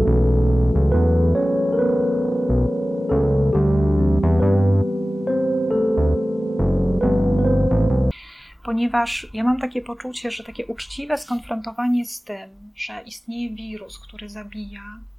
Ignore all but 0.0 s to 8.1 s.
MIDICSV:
0, 0, Header, 1, 3, 480
1, 0, Start_track
1, 0, Tempo, 869565
1, 35, Time_signature, 4, 2, 24, 8
1, 4477, End_track
2, 0, Start_track
2, 0, Title_t, "Tine electric piano"
2, 0, Program_c, 0, 4
2, 0, Control_c, 0, 64, 127
2, 0, Note_on_c, 0, 52, 47
2, 0, Note_on_c, 0, 54, 70
2, 0, Note_on_c, 0, 57, 68
2, 0, Note_on_c, 0, 59, 71
2, 0, Note_on_c, 0, 61, 55
2, 0, Note_on_c, 0, 66, 91
2, 0, Note_on_c, 0, 69, 88
2, 0, Note_on_c, 0, 71, 96
2, 29, Note_off_c, 0, 52, 0
2, 29, Note_on_c, 0, 52, 58
2, 33, Note_off_c, 0, 57, 0
2, 33, Note_on_c, 0, 57, 51
2, 36, Note_off_c, 0, 61, 0
2, 36, Note_on_c, 0, 61, 61
2, 506, Note_off_c, 0, 71, 0
2, 506, Note_on_c, 0, 71, 96
2, 519, Note_off_c, 0, 59, 0
2, 519, Note_on_c, 0, 59, 70
2, 531, Note_off_c, 0, 69, 0
2, 730, Note_off_c, 0, 52, 0
2, 732, Note_off_c, 0, 57, 0
2, 734, Note_off_c, 0, 61, 0
2, 740, Note_off_c, 0, 59, 0
2, 745, Note_on_c, 0, 73, 88
2, 758, Note_off_c, 0, 71, 0
2, 758, Note_on_c, 0, 61, 67
2, 840, Note_off_c, 0, 73, 0
2, 850, Note_off_c, 0, 61, 0
2, 953, Note_on_c, 0, 70, 71
2, 987, Note_on_c, 0, 71, 94
2, 991, Note_off_c, 0, 70, 0
2, 999, Note_on_c, 0, 59, 76
2, 1695, Note_off_c, 0, 59, 0
2, 1708, Note_on_c, 0, 69, 85
2, 1720, Note_on_c, 0, 57, 61
2, 1733, Note_off_c, 0, 71, 0
2, 1941, Note_off_c, 0, 57, 0
2, 1947, Note_on_c, 0, 67, 91
2, 1959, Note_off_c, 0, 69, 0
2, 1959, Note_on_c, 0, 55, 72
2, 1961, Control_c, 0, 64, 0
2, 1963, Note_off_c, 0, 54, 0
2, 1964, Note_off_c, 0, 66, 0
2, 2055, Control_c, 0, 64, 127
2, 2190, Note_off_c, 0, 55, 0
2, 2193, Note_on_c, 0, 52, 56
2, 2197, Note_on_c, 0, 55, 53
2, 2200, Note_on_c, 0, 60, 63
2, 2409, Note_off_c, 0, 67, 0
2, 2429, Note_on_c, 0, 71, 86
2, 2441, Note_on_c, 0, 59, 69
2, 2892, Note_off_c, 0, 52, 0
2, 2894, Note_off_c, 0, 55, 0
2, 2896, Note_off_c, 0, 59, 0
2, 2896, Note_off_c, 0, 60, 0
2, 2910, Note_on_c, 0, 72, 92
2, 2922, Note_on_c, 0, 60, 71
2, 2926, Note_off_c, 0, 71, 0
2, 3142, Note_off_c, 0, 60, 0
2, 3150, Note_on_c, 0, 69, 95
2, 3160, Note_off_c, 0, 72, 0
2, 3163, Note_on_c, 0, 57, 73
2, 3857, Note_off_c, 0, 57, 0
2, 3870, Note_on_c, 0, 71, 93
2, 3874, Note_on_c, 0, 53, 56
2, 3878, Note_on_c, 0, 57, 48
2, 3882, Control_c, 0, 64, 0
2, 3882, Note_on_c, 0, 59, 77
2, 3882, Note_on_c, 0, 60, 63
2, 3894, Note_off_c, 0, 69, 0
2, 3975, Control_c, 0, 64, 127
2, 4064, Note_off_c, 0, 71, 0
2, 4071, Note_off_c, 0, 59, 0
2, 4077, Note_on_c, 0, 71, 62
2, 4110, Note_on_c, 0, 72, 88
2, 4113, Note_off_c, 0, 71, 0
2, 4116, Note_off_c, 0, 60, 0
2, 4122, Note_on_c, 0, 60, 66
2, 4477, Note_off_c, 0, 53, 0
2, 4477, Note_off_c, 0, 57, 0
2, 4477, Note_off_c, 0, 60, 0
2, 4477, Note_off_c, 0, 72, 0
2, 4477, End_track
3, 0, Start_track
3, 0, Title_t, "Analog synth bass"
3, 0, Program_c, 1, 38
3, 40, Note_on_c, 1, 35, 101
3, 392, Note_off_c, 1, 35, 0
3, 416, Note_on_c, 1, 37, 85
3, 508, Note_off_c, 1, 37, 0
3, 518, Note_on_c, 1, 40, 91
3, 736, Note_off_c, 1, 40, 0
3, 1376, Note_on_c, 1, 35, 83
3, 1469, Note_off_c, 1, 35, 0
3, 1718, Note_on_c, 1, 37, 102
3, 1936, Note_off_c, 1, 37, 0
3, 1959, Note_on_c, 1, 38, 101
3, 2311, Note_off_c, 1, 38, 0
3, 2336, Note_on_c, 1, 40, 97
3, 2429, Note_off_c, 1, 40, 0
3, 2440, Note_on_c, 1, 43, 91
3, 2657, Note_off_c, 1, 43, 0
3, 3297, Note_on_c, 1, 38, 80
3, 3389, Note_off_c, 1, 38, 0
3, 3640, Note_on_c, 1, 30, 99
3, 3857, Note_off_c, 1, 30, 0
3, 3881, Note_on_c, 1, 31, 109
3, 4232, Note_off_c, 1, 31, 0
3, 4256, Note_on_c, 1, 33, 104
3, 4349, Note_off_c, 1, 33, 0
3, 4361, Note_on_c, 1, 36, 86
3, 4477, Note_off_c, 1, 36, 0
3, 4477, End_track
0, 0, End_of_file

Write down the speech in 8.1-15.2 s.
ponieważ ja mam takie poczucie, że takie uczciwe skonfrontowanie z tym, że istnieje wirus, który zabija,